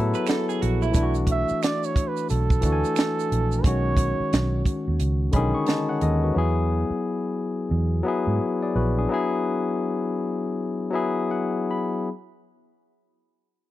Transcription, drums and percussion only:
0.14 shaker soft
0.27 finger snap medium
0.27 snare loud
0.27 closed hi-hat medium
0.27 shaker medium
0.50 shaker soft
0.62 closed hi-hat medium
0.82 shaker soft
0.94 kick loud
0.94 closed hi-hat medium
0.94 shaker medium
1.15 shaker soft
1.27 kick medium
1.27 closed hi-hat medium
1.49 shaker soft
1.63 finger snap medium
1.63 snare loud
1.63 closed hi-hat medium
1.63 shaker medium
1.84 shaker soft
1.96 kick medium
1.96 closed hi-hat medium
2.17 shaker soft
2.29 closed hi-hat medium
2.29 shaker medium
2.50 kick medium
2.50 shaker soft
2.62 kick medium
2.62 closed hi-hat medium
2.62 shaker soft
2.85 shaker soft
2.96 finger snap medium
2.96 snare loud
2.96 closed hi-hat medium
2.96 shaker medium
3.20 shaker soft
3.32 closed hi-hat medium
3.52 shaker soft
3.64 kick loud
3.64 closed hi-hat medium
3.97 kick medium
3.97 closed hi-hat medium
4.33 snare loud
4.33 closed hi-hat medium
4.65 kick medium
4.65 closed hi-hat medium
5.00 closed hi-hat medium
5.33 kick medium
5.33 closed hi-hat medium
5.66 snare loud
5.66 closed hi-hat medium
6.01 closed hi-hat medium

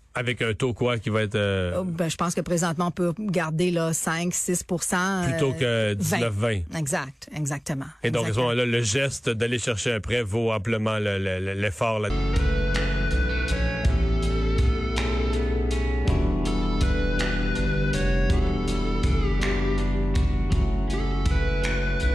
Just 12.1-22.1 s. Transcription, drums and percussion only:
12.36 kick medium
12.36 closed hi-hat medium
12.74 finger snap medium
12.74 closed hi-hat medium
13.11 closed hi-hat soft
13.48 closed hi-hat medium
13.85 kick loud
13.85 closed hi-hat medium
14.22 closed hi-hat soft
14.58 kick medium
14.58 closed hi-hat medium
14.96 finger snap medium
14.96 closed hi-hat medium
15.33 closed hi-hat soft
15.71 closed hi-hat medium
16.08 kick loud
16.08 closed hi-hat medium
16.45 closed hi-hat medium
16.81 kick medium
16.81 closed hi-hat medium
17.19 finger snap medium
17.19 closed hi-hat medium
17.55 closed hi-hat soft
17.93 closed hi-hat medium
18.30 kick medium
18.30 closed hi-hat medium
18.68 closed hi-hat medium
19.03 kick medium
19.03 closed hi-hat medium
19.41 finger snap medium
19.41 closed hi-hat medium
19.78 closed hi-hat soft
20.15 kick medium
20.15 closed hi-hat medium
20.52 kick medium
20.52 closed hi-hat medium
20.90 closed hi-hat soft
21.26 kick medium
21.26 closed hi-hat medium
21.64 finger snap medium
21.64 closed hi-hat medium
22.00 closed hi-hat soft

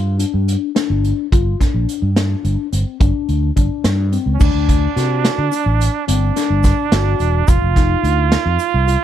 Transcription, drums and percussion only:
0.19 closed hi-hat medium
0.48 closed hi-hat medium
0.76 snare loud
0.76 closed hi-hat medium
1.04 closed hi-hat medium
1.32 kick loud
1.32 closed hi-hat medium
1.61 kick medium
1.61 snare soft
1.61 closed hi-hat medium
1.89 closed hi-hat medium
2.16 snare loud
2.16 closed hi-hat medium
2.45 closed hi-hat medium
2.73 closed hi-hat medium
3.01 kick loud
3.01 closed hi-hat medium
3.29 closed hi-hat soft
3.57 kick medium
3.57 closed hi-hat medium
3.84 snare loud
3.84 closed hi-hat medium
4.13 closed hi-hat medium
4.40 kick loud
4.40 crash medium
4.40 shaker medium
4.69 kick medium
4.69 closed hi-hat medium
4.97 snare soft
4.97 closed hi-hat medium
5.25 snare loud
5.25 closed hi-hat medium
5.52 closed hi-hat medium
5.52 shaker medium
5.80 closed hi-hat medium
5.80 shaker soft
6.08 closed hi-hat medium
6.36 snare soft
6.36 closed hi-hat medium
6.63 kick medium
6.63 snare soft
6.63 closed hi-hat medium
6.63 shaker medium
6.92 snare loud
6.92 closed hi-hat medium
7.19 closed hi-hat medium
7.19 shaker soft
7.48 kick loud
7.48 closed hi-hat medium
7.48 shaker medium
7.76 kick medium
7.76 snare soft
7.76 closed hi-hat medium
8.04 closed hi-hat medium
8.32 snare loud
8.32 closed hi-hat medium
8.59 closed hi-hat medium
8.59 shaker medium
8.87 closed hi-hat medium
8.87 shaker soft

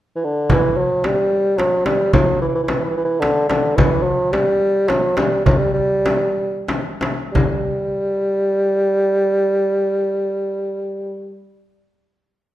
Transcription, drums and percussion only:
0.50 darbuka dum medium
0.50 frame drum medium
0.63 darbuka ka soft
0.77 darbuka ka soft
1.04 darbuka tek medium
1.04 frame drum medium
1.58 darbuka tek medium
1.58 frame drum soft
1.86 darbuka tek medium
1.86 frame drum medium
2.13 darbuka dum medium
2.13 frame drum medium
2.28 darbuka ka soft
2.68 darbuka tek medium
2.68 frame drum medium
3.22 darbuka tek medium
3.22 frame drum medium
3.50 darbuka tek medium
3.50 frame drum medium
3.78 darbuka dum medium
3.78 frame drum medium
3.92 darbuka ka soft
4.07 darbuka ka soft
4.33 darbuka tek medium
4.33 frame drum medium
4.88 darbuka tek medium
4.88 frame drum medium
5.17 darbuka tek medium
5.17 frame drum medium
5.46 darbuka dum medium
5.46 frame drum medium
5.61 darbuka ka soft
5.77 darbuka ka soft
6.06 darbuka tek medium
6.06 frame drum medium
6.38 darbuka ka soft
6.68 darbuka tek medium
6.68 frame drum medium
7.01 darbuka tek medium
7.01 frame drum medium
7.35 darbuka dum medium
7.35 frame drum medium

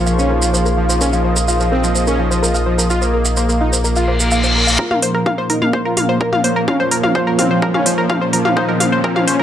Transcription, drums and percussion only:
0.07 maracas medium
0.19 maracas soft
0.42 maracas medium
0.54 maracas soft
0.66 maracas soft
0.90 maracas medium
1.01 maracas medium
1.13 maracas soft
1.36 maracas medium
1.48 maracas medium
1.60 maracas soft
1.84 maracas medium
1.95 maracas medium
2.07 maracas soft
2.31 maracas medium
2.44 maracas medium
2.55 maracas soft
2.79 maracas medium
2.90 maracas medium
3.02 maracas soft
3.25 maracas medium
3.37 maracas medium
3.49 maracas soft
3.73 maracas medium
3.85 maracas medium
3.96 maracas soft
4.20 maracas medium
4.31 maracas medium
4.44 maracas soft
4.68 maracas medium
4.79 kick loud
4.91 mid tom medium
5.02 open hi-hat loud
5.26 kick loud
5.26 mid tom medium
5.50 open hi-hat medium
5.62 mid tom medium
5.73 kick loud
5.97 open hi-hat loud
5.97 mid tom loud
6.21 kick loud
6.33 mid tom medium
6.44 open hi-hat medium
6.68 kick loud
6.68 mid tom loud
6.91 open hi-hat loud
7.03 mid tom medium
7.15 kick loud
7.39 open hi-hat medium
7.39 mid tom loud
7.62 kick loud
7.74 mid tom medium
7.86 open hi-hat loud
8.10 kick loud
8.10 mid tom medium
8.33 open hi-hat medium
8.45 mid tom loud
8.57 kick loud
8.80 open hi-hat loud
8.80 mid tom medium
9.04 kick loud
9.16 mid tom medium
9.28 open hi-hat loud

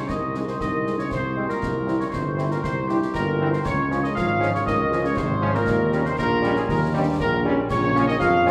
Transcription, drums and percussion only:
0.09 concert bass drum medium
0.09 snare medium
0.35 snare medium
0.48 snare medium
0.61 concert bass drum medium
0.61 snare medium
0.87 snare medium
0.99 snare medium
1.12 concert bass drum medium
1.12 snare medium
1.50 snare medium
1.63 concert bass drum medium
1.63 snare medium
1.88 snare medium
2.00 snare medium
2.13 concert bass drum medium
2.13 snare medium
2.38 snare medium
2.51 snare medium
2.64 concert bass drum medium
2.64 snare medium
2.89 snare medium
3.02 snare medium
3.15 concert bass drum medium
3.15 snare medium
3.53 snare medium
3.65 concert bass drum loud
3.65 snare medium
3.65 crash soft
3.91 snare medium
4.04 snare medium
4.17 concert bass drum medium
4.17 snare medium
4.43 snare medium
4.55 snare medium
4.67 concert bass drum medium
4.67 snare medium
4.92 snare medium
5.04 snare medium
5.17 concert bass drum medium
5.17 snare medium
5.55 snare medium
5.67 concert bass drum medium
5.67 snare medium
5.92 snare medium
6.05 snare medium
6.18 concert bass drum medium
6.18 snare medium
6.44 snare medium
6.56 snare medium
6.69 concert bass drum loud
6.69 snare medium
7.20 concert bass drum medium
7.20 snare medium
7.71 concert bass drum loud
7.71 snare medium
7.71 crash medium
7.96 snare medium
8.08 snare medium
8.21 concert bass drum medium
8.21 snare medium
8.47 snare medium

